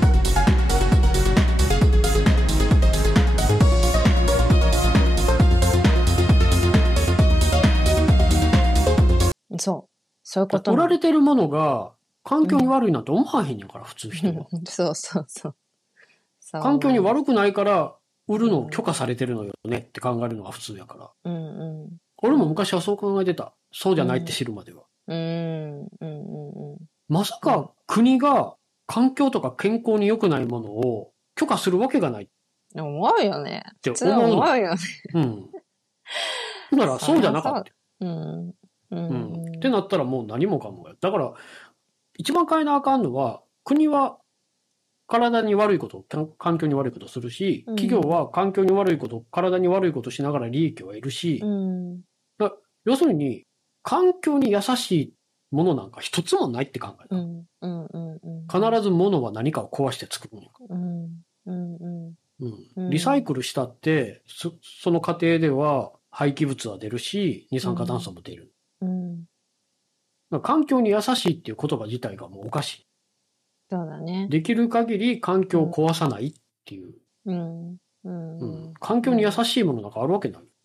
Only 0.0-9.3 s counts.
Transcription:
0.02 A#2 C#3 F#3 C#4 F#4 A#4 F#5, kick, closed hi-hat, tambourine
0.14 F#1 F#4, closed hi-hat, tambourine
0.25 F#1 F#4, open hi-hat, ride, tambourine
0.36 F#1 F5 G#5, closed hi-hat, tambourine
0.47 F#4, kick, snare, closed hi-hat, tambourine
0.58 F#4, closed hi-hat, tambourine
0.69 F#1 A#4 F#5, open hi-hat, ride, tambourine
0.81 F#1 F#4, closed hi-hat, tambourine
0.92 F#4, kick, closed hi-hat, tambourine
1.03 F#1 A#4 F#5, closed hi-hat, tambourine
1.14 F#1 F#4, open hi-hat, ride, tambourine
1.25 F#1 F#4, closed hi-hat, tambourine
1.37 F#4 D#5, kick, snare, closed hi-hat, tambourine
1.48 F#4, closed hi-hat, tambourine
1.59 C#2 F#4, open hi-hat, ride, tambourine
1.70 F#1 G#4 F5, closed hi-hat, tambourine
1.81 G#2 C3 D#3 C4 D#4 G#4, kick, closed hi-hat, tambourine
1.93 G#1 G#4, closed hi-hat, tambourine
2.04 G#1 G#4 F5, open hi-hat, ride, tambourine
2.15 G#1 G#4, closed hi-hat, tambourine
2.26 C5 D#5, kick, snare, closed hi-hat, tambourine
2.37 G#4, closed hi-hat, tambourine
2.49 G#1, open hi-hat, ride, tambourine
2.60 G#1 G#4, closed hi-hat, tambourine
2.71 G#4, kick, closed hi-hat, tambourine
2.82 G#1 C5 D#5, closed hi-hat, tambourine
2.93 G#1 G#4, open hi-hat, ride, tambourine
3.05 G#1 G#4, closed hi-hat, tambourine
3.16 G#4 F5, kick, snare, closed hi-hat, tambourine
3.27 G#4, closed hi-hat, tambourine
3.38 G#1 D#5 F#5, open hi-hat, ride, tambourine
3.49 G#2 G#4, closed hi-hat, tambourine
3.60 A#2 C#3 F3 C#4 F4 A#4 C#5, kick, closed hi-hat, crash, tambourine
3.72 A#1 F4, closed hi-hat, tambourine
3.83 A#1 F4, open hi-hat, ride, tambourine
3.94 A#1 C5 D#5, closed hi-hat, tambourine
4.05 F4, kick, snare, closed hi-hat, tambourine
4.16 F4, closed hi-hat, tambourine
4.28 A#1 A#4 C#5, open hi-hat, ride, tambourine
4.39 A#1 F4, closed hi-hat, tambourine
4.50 F4 D#5, kick, closed hi-hat, tambourine
4.61 A#1 A#4 C#5, closed hi-hat, tambourine
4.72 A#1 F4, open hi-hat, ride, tambourine
4.84 A#1 F4, closed hi-hat, tambourine
4.95 C#4 A#4, kick, snare, closed hi-hat, tambourine
5.06 F4, closed hi-hat, tambourine
5.17 G#1 F4, open hi-hat, ride, tambourine
5.28 A#1 A4 C5, closed hi-hat, tambourine
5.39 A2 C3 C4 F4 F5, kick, closed hi-hat, tambourine
5.51 F2 F4, closed hi-hat, tambourine
5.62 F2 A4 C5, open hi-hat, ride, tambourine
5.73 F2 F4, closed hi-hat, tambourine
5.84 F4 A#4 D#5, kick, snare, closed hi-hat, tambourine
5.96 F4, closed hi-hat, tambourine
6.07 F2, open hi-hat, ride, tambourine
6.18 F2 F4, closed hi-hat, tambourine
6.29 F4, kick, closed hi-hat, tambourine
6.40 F2 F4 A4, closed hi-hat, tambourine
6.52 F2 F4, open hi-hat, ride, tambourine
6.63 F2 F4, closed hi-hat, tambourine
6.74 F4 A4, kick, snare, closed hi-hat, tambourine
6.85 F4, closed hi-hat, tambourine
6.96 D#2 A4 C#5, open hi-hat, ride, tambourine
7.07 F2 F4, closed hi-hat, tambourine
7.19 A#2 D#3 F#3 D#4 F#4 D#5, kick, closed hi-hat, tambourine
7.30 D#2 D#4, closed hi-hat, tambourine
7.41 D#2 D#4, open hi-hat, ride, tambourine
7.52 D#2 C#5 F5, closed hi-hat, tambourine
7.64 D#4, kick, snare, closed hi-hat, tambourine
7.75 D#4, closed hi-hat, tambourine
7.86 D#2 F#4 D#5, open hi-hat, ride, tambourine
7.97 D#2 D#4, closed hi-hat, tambourine
8.08 D#4 F5, kick, closed hi-hat, tambourine
8.19 D#2 F#4 D#5, closed hi-hat, tambourine
8.30 D#2 D#4, open hi-hat, ride, tambourine
8.42 D#2 D#4, closed hi-hat, tambourine
8.53 D#4 C5, kick, snare, closed hi-hat, tambourine
8.64 D#4, closed hi-hat, tambourine
8.75 C#2 D#4, open hi-hat, ride, tambourine
8.86 D#2 G#4 C5, closed hi-hat, tambourine
8.98 G#2 C3 F3 C4 F4 C5, kick, closed hi-hat, tambourine
9.09 F2 F4, closed hi-hat, tambourine
9.20 F2 F4 C#5, open hi-hat, ride, tambourine

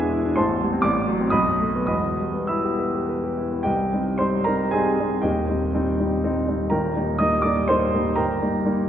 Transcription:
Already playing: E1 E2 B2 G#3 E4 G#4 B4 D5 E5 G#5 B5 D6
0.00 D4
0.13 E4
0.25 D4
0.36 A1 C5 A5 C6
0.49 E2
0.61 G3
0.72 C4
0.82 A1 D5 D6
0.96 A2
1.08 F#3
1.21 C4
1.30 B1 D#5 B5 D#6
1.47 F#2
1.60 A3
1.75 B3
1.86 E1 E2 D#5 B5 D#6
2.04 B2
2.19 G3
2.34 B3
2.47 E4 E5 B5 E6
2.64 G4
2.79 B4
2.94 G4
3.09 B4
3.23 G4
3.38 E4
3.52 B3
3.63 C2 G4 D#5 G5
3.93 G3 C4 D#4
4.18 G3 C4 D#4 C5 C6
4.44 G3 C4 D#4 A#4 A#5
4.71 G3 C4 D#4 G#4 G#5
5.00 G3 C4 D#4
5.22 D#1 D#2 G4 D#5 G5
5.49 G3 C4 D#4
5.74 G3 C4 D#4
6.00 G3 C4 D#4
6.23 G3 C4 D#4
6.48 G3 C4 D#4
6.70 D#1 D#2 A#4 G5 A#5
6.96 G3 A#3 D#4
7.19 G3 A#3 D#4 D#5 D#6
7.42 G3 A#3 D#4 D5 D6
7.68 G3 A#3 D#4 C5 C6
7.94 G3 A#3 D#4
8.16 G1 A#4 G5 A#5
8.42 G3 A#3 D#4
8.66 G3 A#3 D#4

